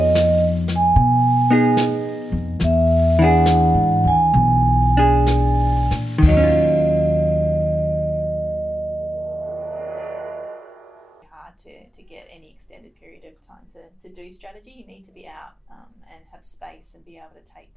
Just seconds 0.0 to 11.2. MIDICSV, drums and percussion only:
0, 0, Header, 1, 3, 480
1, 0, Start_track
1, 0, Key_signature, -6, "minor"
1, 0, Tempo, 815217
1, 1530, Tempo, 874636
1, 1531, Time_signature, 4, 2, 24, 8
1, 2490, Tempo, 946372
1, 3450, Tempo, 991736
1, 5861, End_track
2, 0, Start_track
2, 0, Title_t, "Cymbal swell"
2, 3764, Note_on_c, 9, 59, 30
2, 5272, Note_off_c, 9, 59, 0
2, 5861, End_track
3, 0, Start_track
3, 0, Title_t, "Drums"
3, 90, Note_on_c, 9, 38, 36
3, 90, Note_on_c, 9, 44, 47
3, 149, Note_off_c, 9, 38, 0
3, 149, Note_off_c, 9, 44, 0
3, 400, Note_on_c, 9, 38, 24
3, 459, Note_off_c, 9, 38, 0
3, 556, Note_on_c, 9, 25, 28
3, 1042, Note_on_c, 9, 38, 37
3, 1042, Note_on_c, 9, 44, 41
3, 1101, Note_off_c, 9, 38, 0
3, 1101, Note_off_c, 9, 44, 0
3, 1530, Note_off_c, 9, 25, 0
3, 1530, Note_on_c, 9, 25, 32
3, 1530, Note_on_c, 9, 38, 25
3, 1585, Note_off_c, 9, 38, 0
3, 2002, Note_on_c, 9, 38, 37
3, 2002, Note_on_c, 9, 44, 46
3, 2056, Note_off_c, 9, 38, 0
3, 2056, Note_off_c, 9, 44, 0
3, 2485, Note_off_c, 9, 25, 0
3, 2485, Note_on_c, 9, 25, 33
3, 2955, Note_on_c, 9, 38, 32
3, 2955, Note_on_c, 9, 44, 39
3, 3006, Note_off_c, 9, 38, 0
3, 3006, Note_off_c, 9, 44, 0
3, 3281, Note_on_c, 9, 38, 17
3, 3332, Note_off_c, 9, 38, 0
3, 3441, Note_on_c, 9, 51, 45
3, 3443, Note_on_c, 9, 36, 43
3, 3489, Note_off_c, 9, 51, 0
3, 3492, Note_off_c, 9, 36, 0
3, 3833, Note_off_c, 9, 25, 0
3, 5861, End_track
0, 0, End_of_file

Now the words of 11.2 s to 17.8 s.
hard to, to get any extended period of time to, to do strategy. You need to be out um, and have space and be able to take